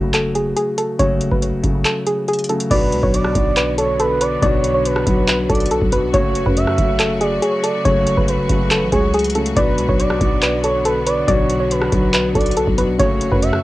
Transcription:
Already playing: F#1 C#3 F#3 A3 F#4 B4
0.14 A4, clap, closed hi-hat
0.35 G#4, closed hi-hat
0.57 G#4, closed hi-hat
0.78 A4, closed hi-hat
0.99 F#1 C#3 F#3 A3 F#4 C#5, kick, closed hi-hat
1.21 closed hi-hat
1.32 F#1 B4, kick
1.42 closed hi-hat
1.63 F#1 C#3 F#3 A3 F#4, kick, closed hi-hat
1.85 A4, clap, closed hi-hat
2.07 G#4, closed hi-hat
2.28 G#4, closed hi-hat
2.33 closed hi-hat
2.39 closed hi-hat
2.44 closed hi-hat
2.49 C#3 F#3 A3 F#4 A4, closed hi-hat, open hi-hat
2.60 closed hi-hat
2.70 B1 B2 D3 F#3 B3 D4 F#4 B4 D5, kick, closed hi-hat, crash
2.92 C#2, closed hi-hat
3.03 B1 C#5, kick
3.14 D5, closed hi-hat
3.24 cross-stick
3.34 B1 B2 F#3 D4 F#4, kick, closed hi-hat
3.57 B4, clap, closed hi-hat
3.78 A4 C#5, closed hi-hat
4.00 A4 B4, closed hi-hat
4.21 B4 D5, closed hi-hat
4.42 B1 B2 F#3 D4 F#4 C#5 D5, kick, closed hi-hat
4.64 closed hi-hat
4.74 C#5
4.85 B4, closed hi-hat
4.96 cross-stick
5.06 B1 B2 F#3 D4 F#4, kick, closed hi-hat
5.28 B4, clap, closed hi-hat
5.49 B1 A4 D5, kick, closed hi-hat
5.55 closed hi-hat
5.60 closed hi-hat
5.66 closed hi-hat
5.71 A4, closed hi-hat
5.82 B1, kick
5.91 B2 F#3 D4 F#4 B4, closed hi-hat
6.13 F#1 C#3 F#3 A3 F#4 C#5, kick, closed hi-hat
6.35 closed hi-hat
6.46 F#2 B4, kick
6.57 E5, closed hi-hat
6.67 cross-stick
6.78 F#1 C#3 F#3 A3 F#4, kick, closed hi-hat
7.00 A4, clap, closed hi-hat
7.21 G#4 D5, closed hi-hat
7.42 G#4 C#5, closed hi-hat
7.64 A4 D5, closed hi-hat
7.85 F#1 C#3 F#3 A3 F#4 C#5, kick, closed hi-hat
8.07 closed hi-hat
8.17 F#1 B4, kick
8.28 B4, closed hi-hat
8.49 F#1 C#3 F#3 A3 F#4, kick, closed hi-hat
8.71 A4, clap, closed hi-hat
8.82 A1
8.92 C#2 G#4 C#5, kick, closed hi-hat
9.14 G#4, closed hi-hat
9.19 closed hi-hat
9.25 closed hi-hat
9.30 closed hi-hat
9.34 C#3 F#3 A3 F#4 A4, closed hi-hat, open hi-hat
9.46 closed hi-hat
9.56 B1 B2 D3 F#3 B3 D4 F#4 B4 D5, kick, closed hi-hat
9.78 C#2, closed hi-hat
9.89 B1 C#5, kick
10.00 D5, closed hi-hat
10.10 cross-stick
10.20 B1 B2 F#3 D4 F#4, kick, closed hi-hat
10.42 B4, clap, closed hi-hat
10.64 A4 C#5, closed hi-hat
10.85 A4 B4, closed hi-hat
11.07 B4 D5, closed hi-hat
11.27 B1 B2 F#3 D4 F#4 C#5 D5, kick, closed hi-hat
11.50 closed hi-hat
11.60 C#5
11.71 B4, closed hi-hat
11.82 cross-stick
11.92 B1 B2 F#3 D4 F#4, kick, closed hi-hat
12.14 B4, clap, closed hi-hat
12.35 B1 A4 D5, kick, closed hi-hat
12.41 closed hi-hat
12.46 closed hi-hat
12.51 closed hi-hat
12.57 A4, closed hi-hat
12.67 B1, kick
12.77 B2 F#3 D4 F#4 B4, closed hi-hat
12.98 F#1 C#3 F#3 A3 F#4 C#5, kick, closed hi-hat
13.21 closed hi-hat
13.32 F#2 B4, kick
13.42 E5, closed hi-hat
13.53 cross-stick

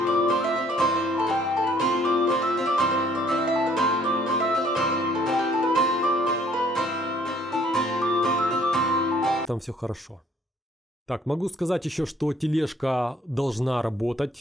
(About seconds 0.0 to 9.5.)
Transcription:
Already playing: A2 F3 C4 F4
0.05 D5 D6
0.26 A2 F3 C4 C5 C6
0.32 F4 C6
0.40 E6
0.44 E5
0.56 F3 C4 F4
0.69 D5 D6
0.76 G2 E3 C4 C6
0.80 E4 C5 C6
0.89 C6
0.95 C5 C6
1.14 A5 B5
1.19 A4
1.27 G2 E3 C4 E4 G4 G5
1.57 A4 A5
1.64 B4 B5
1.75 C6
1.79 A2 F3 C4 F4 C5 C6
2.05 D5 D6
2.27 A2 F3 C4 C5 C6
2.32 F4
2.42 E5 E6
2.57 F3 C4 F4
2.66 D5 D6
2.70 D6
2.78 G2 E3 C4 E4 C5 C6
2.91 C5 C6
3.15 D5 D6
3.27 G2 E3 C4 E4 E5 E6
3.38 E5
3.47 E5
3.56 A5
3.66 B4 B5
3.77 A2 F3 C4 F4 C5 C6
4.04 D5 D6
4.26 A2 F3 C4 C5 C6
4.31 F4
4.40 E5 E6
4.55 F3 C4 F4
4.65 D5 D6
4.75 G2 E3 C4 E4 C5 C6
4.90 C5 C6
5.15 A4 A5
5.26 G2 E3 C4 E4 G4 G5
5.33 G4
5.39 G4
5.53 A4 A5
5.57 A5
5.63 B4 B5
5.67 B5
5.75 A2 F3 C4 F4 C5 C6
6.03 D5 D6
6.25 A2 F3 C4 F4 C5 C6
6.47 A5
6.53 B4 B5
6.75 G2 E3 C4 E4 C5 C6
7.25 G2 E3 C4 E4
7.52 E3 C4 E4 A5
7.64 B5
7.74 A2 F3 C4 F4 C6
8.02 D6
8.23 A2 F3 C4 F4 C6
8.38 E6
8.51 F3 C4 F4
8.61 D6
8.73 G2 E3 C4 E4 C6
8.87 C6
9.11 A5
9.23 G2 E3 C4 E4 G5

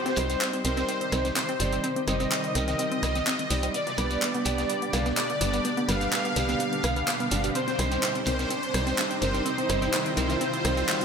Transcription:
Already playing: C3 D#3 G3 D#4 G4 C5, riser
0.06 C4, snare, closed hi-hat
0.16 C2 G3 C4 D#4 C5, cross-stick, closed hi-hat, open hi-hat, shekere
0.30 C4, closed hi-hat, shekere
0.41 C4, snare, clap, closed hi-hat, shekere
0.53 C4, closed hi-hat
0.65 C2 G3 C4 D#4 A#4 C5, closed hi-hat, open hi-hat, shekere
0.77 C4, snare, closed hi-hat, shekere
0.88 C4, closed hi-hat, shekere
1.01 C4, closed hi-hat
1.12 C2 G3 C4 D#4 D#5, cross-stick, snare, closed hi-hat, open hi-hat, shekere
1.25 C4, snare, closed hi-hat, shekere
1.36 C4 C5, snare, clap, closed hi-hat, shekere
1.49 C4, closed hi-hat
1.60 G1 G3 C4 D#4 D5, snare, closed hi-hat, open hi-hat, shekere
1.72 C4, closed hi-hat, shekere
1.83 C4 F4, closed hi-hat, shekere
1.96 C4, closed hi-hat
2.08 G1 G3 C4 D#4 C5 D#5, cross-stick, closed hi-hat, open hi-hat, shekere
2.20 C4, closed hi-hat, shekere
2.31 C4, snare, clap, closed hi-hat, shekere
2.44 C4, closed hi-hat
2.55 C2 G3 C4 D#4 A#4, closed hi-hat, open hi-hat, shekere
2.68 C4, snare, closed hi-hat, shekere
2.79 C4, closed hi-hat, shekere
2.92 C4, closed hi-hat
3.03 C2 G3 C4 D#4 D#5, cross-stick, closed hi-hat, open hi-hat, shekere
3.15 C4, closed hi-hat, shekere
3.26 C4, snare, clap, closed hi-hat, shekere
3.39 C4, closed hi-hat
3.50 C2 G3 C4 D#4 D5, open hi-hat, shekere
3.62 C4, closed hi-hat, open hi-hat, shekere
3.74 B2 D3 B3 D4 D5, closed hi-hat, shekere
3.87 B3, snare, closed hi-hat
3.98 C2 G3 B3 D4 B4, cross-stick, closed hi-hat, open hi-hat, shekere
4.10 B3, closed hi-hat, shekere
4.22 B3, snare, clap, closed hi-hat, shekere
4.34 B3, closed hi-hat
4.45 C2 G3 B3 D4 G4 D5, closed hi-hat, open hi-hat, shekere
4.58 B3, snare, closed hi-hat, shekere
4.69 B3, closed hi-hat, shekere
4.82 B3, closed hi-hat
4.93 C2 G3 B3 D4 F5, cross-stick, snare, closed hi-hat, open hi-hat, shekere
5.05 B3, snare, closed hi-hat, shekere
5.16 B3 D5, snare, clap, closed hi-hat, shekere
5.30 B3, closed hi-hat
5.41 G1 G3 B3 D4 D5, snare, closed hi-hat, open hi-hat, shekere
5.53 B3, closed hi-hat, shekere
5.65 B3, closed hi-hat, shekere
5.77 B3, closed hi-hat
5.88 G1 G3 B3 D4 B4 F5, cross-stick, closed hi-hat, open hi-hat, shekere
6.01 B3, closed hi-hat, shekere
6.12 B3, snare, clap, closed hi-hat, shekere
6.25 B3, closed hi-hat
6.36 C2 G3 B3 D4 G4, closed hi-hat, open hi-hat, shekere
6.49 B3, snare, closed hi-hat, shekere
6.60 B3, closed hi-hat, shekere
6.72 B3, closed hi-hat
6.83 C2 G3 B3 D4 B4 F5, cross-stick, closed hi-hat, open hi-hat, shekere
6.96 B3, closed hi-hat, shekere
7.07 B3, snare, clap, closed hi-hat, shekere
7.20 B3, closed hi-hat
7.31 G1 G3 B3 D4 D5, open hi-hat, shekere
7.44 G4, closed hi-hat, open hi-hat, shekere
7.55 C3 D#3 C4 D#4 C5, closed hi-hat, shekere
7.68 C4, snare, closed hi-hat
7.79 C2 G3 C4 D#4 C5, cross-stick, closed hi-hat, open hi-hat, shekere
7.91 C4, closed hi-hat, shekere
8.03 C4, snare, clap, closed hi-hat, shekere
8.15 C4, closed hi-hat
8.26 C2 G3 C4 D#4 A#4 C5, closed hi-hat, open hi-hat, shekere
8.39 C4, snare, closed hi-hat, shekere
8.50 C4 C5, closed hi-hat, shekere
8.63 C4, closed hi-hat
8.74 C2 G3 C4 D#4 C5, cross-stick, snare, closed hi-hat, open hi-hat, shekere
8.87 C4, snare, closed hi-hat, shekere
8.97 C4, snare, clap, closed hi-hat, shekere
9.11 C4, closed hi-hat
9.22 G1 G3 C4 D#4 A#4 C5, snare, closed hi-hat, open hi-hat, shekere
9.34 C4, closed hi-hat, shekere
9.45 C4 F4 C5, closed hi-hat, shekere
9.58 C4, closed hi-hat
9.69 G1 G3 C4 D#4 C5, cross-stick, closed hi-hat, open hi-hat, shekere
9.82 C4, closed hi-hat, shekere
9.93 C4, snare, clap, closed hi-hat, shekere
10.06 C4, closed hi-hat
10.17 C2 G3 C4 D#4 A#4 C5, closed hi-hat, open hi-hat, shekere
10.29 C4, snare, closed hi-hat, shekere
10.41 C4 C5, closed hi-hat, shekere
10.53 C4, closed hi-hat
10.65 C2 G3 C4 D#4 C5, cross-stick, closed hi-hat, open hi-hat, shekere
10.77 C4, closed hi-hat, shekere
10.88 C4, snare, clap, closed hi-hat, shekere
11.01 C4, closed hi-hat

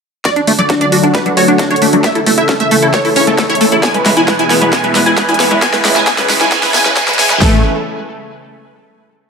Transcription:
0.25 D3 F#3 A3 F#4 D5, kick, snare, closed hi-hat, riser
0.36 D4, closed hi-hat
0.47 D2 A3 D4, open hi-hat
0.59 D2 F#3 D5, closed hi-hat
0.70 D4 F#4, kick, snare, closed hi-hat
0.81 D2 D4 D5, closed hi-hat
0.92 D4 F#4, open hi-hat
1.03 D2 D4, closed hi-hat
1.15 A3 B4, kick, snare, closed hi-hat
1.26 F#3 D4, closed hi-hat
1.37 D2 F#4 C#5, open hi-hat
1.48 D1 D4, closed hi-hat
1.59 D4 F#4, kick, snare, closed hi-hat
1.71 A1 D4 C#5, closed hi-hat
1.76 closed hi-hat
1.82 A3 D4, open hi-hat
1.93 D2 F#3 D4, closed hi-hat
2.04 C#3 E3 A3 E4 E5, kick, snare, closed hi-hat
2.15 E4 A4, closed hi-hat
2.26 A1 A3 A4, open hi-hat
2.38 A1 E4 E5, closed hi-hat
2.49 C#4 A4, kick, snare, closed hi-hat
2.60 A1 A3 E5, closed hi-hat
2.71 A3 A4, open hi-hat
2.82 A1 E4 A4, closed hi-hat
2.94 A3 C#5, kick, snare, closed hi-hat
3.05 E4 A4, open hi-hat
3.16 A1 C#4 C#5, open hi-hat
3.27 A2 A3 A4, closed hi-hat
3.38 A3 A4, kick, snare, closed hi-hat
3.50 E1 E4 C#5, closed hi-hat
3.55 closed hi-hat
3.61 A3 A4, open hi-hat
3.72 A1 E4 A4, closed hi-hat
3.83 B2 G#3 B3 G#5, kick, snare, closed hi-hat
3.94 G#3 B4, closed hi-hat
4.06 E2 G#3 B4, snare, open hi-hat
4.17 E2 E4 G#5, closed hi-hat
4.28 G#3 B4, kick, snare, closed hi-hat
4.39 E2 E4 G#5, closed hi-hat
4.50 B3 B4, snare, open hi-hat
4.61 E2 G#3 B4, closed hi-hat
4.73 B3 G#5, kick, snare, closed hi-hat
4.84 G#3 B4, closed hi-hat
4.95 E2 G#3 B4, snare, open hi-hat
5.06 E1 E4 G#5, closed hi-hat
5.17 G#3 B4, kick, snare, closed hi-hat
5.29 D2 E4 G#5, closed hi-hat
5.34 closed hi-hat
5.40 B3 B4, snare, open hi-hat
5.51 E2 G#3 B4, closed hi-hat
5.62 C#3 G#3 B3 G#5, kick, snare, closed hi-hat
5.73 G#3 B4, snare, closed hi-hat
5.85 C#2 G#3 B4, snare, open hi-hat
5.96 C#2 E4 G#5, snare, closed hi-hat
6.07 B3 G#5, kick, snare, closed hi-hat
6.18 C#2 G#3 B4, snare, closed hi-hat
6.29 G#3 B4, snare, open hi-hat
6.41 C#2 E4 G#5, snare, closed hi-hat
6.52 B3 G#5, kick, snare, closed hi-hat
6.63 G#3 B4, snare, open hi-hat
6.74 C#2 B3 G#5, snare, open hi-hat
6.85 C#2 G#3 B4, snare
6.97 B3 G#5, kick, snare, closed hi-hat
7.08 G#1 G#3 B4, snare, closed hi-hat
7.13 closed hi-hat
7.19 B3 G#5, snare, open hi-hat
7.30 C#2 G#3 B4, snare
7.41 A1 C#3 E3 A3 E4 A4, kick, snare, open hi-hat

